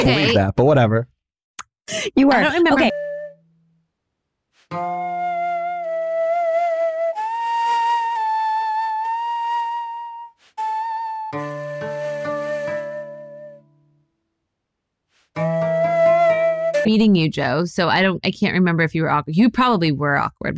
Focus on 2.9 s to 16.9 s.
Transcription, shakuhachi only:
Already playing: D5
4.74 F5
5.84 E5
7.15 A5
7.32 A#5
8.16 A5
9.05 A#5
10.58 A5
11.36 D5
15.37 E5
16.74 D5

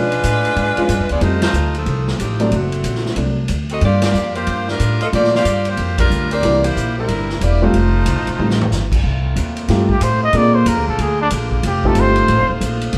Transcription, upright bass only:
Already playing: B2
0.24 A2
0.56 G#2
0.77 muted upright bass stroke
0.88 G2
1.00 F2
1.10 D2
1.21 F2
1.53 D2
1.86 C2
2.19 A1
2.51 F#1
2.84 A#1
3.16 C2
3.49 D2
3.82 G2
4.14 F2
4.47 G2
4.80 A2
5.13 A#2
5.45 G2
5.77 F2
6.10 D2
6.43 C2
6.76 A#1
7.08 G1
7.41 E1
7.73 F1
8.06 C2
8.16 A1
8.28 F1
8.39 A1
8.71 G1
9.03 C2
9.36 D#2
9.68 G2
10.01 A2
10.33 A#2
10.65 F2
10.77 D2
10.88 A#1
10.98 D2
11.31 A#1
11.63 F1
11.95 G1
12.28 A1
12.39 F1
12.49 D#1
12.61 A#1
12.93 C2

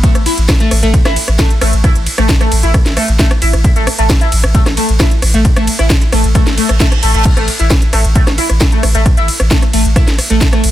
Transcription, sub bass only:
0.15 A1
0.37 A1
0.71 A1
0.83 A1
1.05 A1
1.28 A1
1.61 A1
1.73 A1
1.96 A1
2.18 A1
2.52 A1
2.63 A1
2.86 A1
3.08 A1
3.42 A1
3.53 A1
3.76 A1
3.98 A1
4.32 A1
4.44 A1
4.66 A1
4.89 A1
5.22 A1
5.34 A1
5.56 A1
5.79 A1
6.13 A1
6.24 A1
6.47 A1
6.69 A1
7.03 A1
7.14 A1
7.37 A1
7.59 A1
7.93 A1
8.05 A1
8.27 A1
8.50 A1
8.83 A1
8.95 A1
9.17 A1
9.40 A1
9.73 A1
9.85 A1
10.07 A1
10.30 A1
10.64 A1

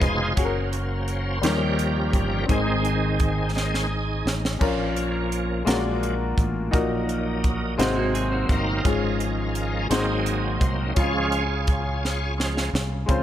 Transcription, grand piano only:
Already playing: C#3 G#3 B3 C#4 F4 B4
0.36 C#4 F#4 G#4
0.45 A#4
1.42 D#3 G3 A#3 C#4 D#4 A#4
2.46 G#2 C4 D#4
2.51 G#4
4.59 A#2 C#4 F4 A#4
5.65 G#3 A#3 C#4 F4 F#4 A#4
5.72 D4
6.71 A#2 D#4 F#4 A#4
7.78 C3 G#3 C4 D#4 F#4 C5
8.83 G#2 C#4 F4 G#4
9.89 G#2 G#3 C4 D#4 F#4 C5
10.94 C#3 C#4 F4
10.99 G#4
13.06 C#3 G#3 C4 C#4
13.10 F4 C5

